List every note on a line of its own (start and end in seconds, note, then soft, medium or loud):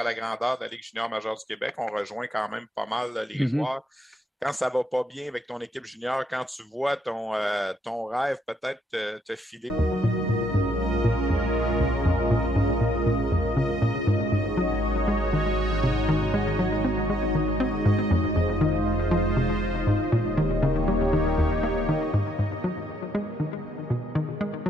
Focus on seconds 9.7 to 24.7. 9.70 10.01 D#1 medium
9.70 10.00 F#3 medium
9.70 10.00 D#4 medium
9.70 10.02 F#4 medium
9.70 10.00 A#4 medium
9.70 22.15 D#5 medium
9.78 9.88 D#2 loud
10.04 14.05 A#1 medium
10.04 10.13 A#2 loud
10.04 14.03 G#3 medium
10.04 14.03 C#4 medium
10.04 14.03 F4 medium
10.04 14.03 A#4 medium
10.29 10.45 A#2 medium
10.54 10.70 G#2 medium
11.04 11.21 A#2 loud
11.30 11.46 F2 medium
11.80 11.90 C#2 medium
12.06 12.15 F2 loud
12.31 12.55 A#2 loud
12.56 12.72 G#2 loud
12.81 12.97 A#2 medium
13.06 13.22 A#2 medium
13.32 13.48 F2 medium
13.57 13.73 C#3 medium
13.82 13.92 A#2 loud
14.07 18.08 G#1 medium
14.07 14.17 G#2 loud
14.07 20.08 G#3 medium
14.07 20.08 D#4 medium
14.07 18.07 F#4 medium
14.07 18.07 C#5 medium
14.32 14.48 G#2 medium
14.57 14.73 F#3 loud
15.08 15.24 G#3 loud
15.33 15.49 D#3 medium
15.83 15.93 C3 medium
16.09 16.18 D#3 loud
16.34 16.58 G#3 loud
16.59 16.75 F#3 medium
16.84 17.00 C4 medium
17.10 17.26 G#3 medium
17.35 17.51 D#3 medium
17.60 17.76 C4 loud
17.85 17.95 G#2 loud
18.11 20.10 F1 medium
18.11 18.20 F2 loud
18.11 20.10 F4 medium
18.11 20.10 C5 medium
18.36 18.52 F2 medium
18.61 18.77 D#3 loud
19.11 19.27 F3 loud
19.37 19.53 C3 medium
19.87 19.97 G#2 medium
20.12 22.12 D#1 medium
20.12 20.22 A#2 loud
20.12 22.12 A#3 medium
20.12 22.12 D#4 medium
20.12 22.12 G4 medium
20.12 22.12 C#5 medium
20.38 20.61 D#3 loud
20.63 20.79 C#3 loud
20.88 21.04 G3 medium
21.13 21.29 D#3 medium
21.38 21.62 D#2 medium
21.63 21.79 A#3 medium
21.89 22.05 D#3 medium
22.14 22.23 G#2 loud
22.14 24.70 B3 medium
22.14 24.70 G#4 medium
22.14 24.70 A#4 medium
22.14 24.70 D#5 medium
22.39 22.55 G#2 medium
22.64 22.80 F#3 medium
23.15 23.31 G#3 loud
23.40 23.56 D#3 medium
23.90 24.00 B2 medium
24.15 24.25 D#3 loud
24.41 24.65 G#3 loud
24.66 24.70 F#3 medium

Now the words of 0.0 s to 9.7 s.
à la grandeur de la Ligue junior majeure du Québec. On rejoint quand même pas mal les mm-hmm. joueurs. Quand ça va pas bien avec ton équipe junior, quand tu vois ton, euh, ton rêve peut-être te, filer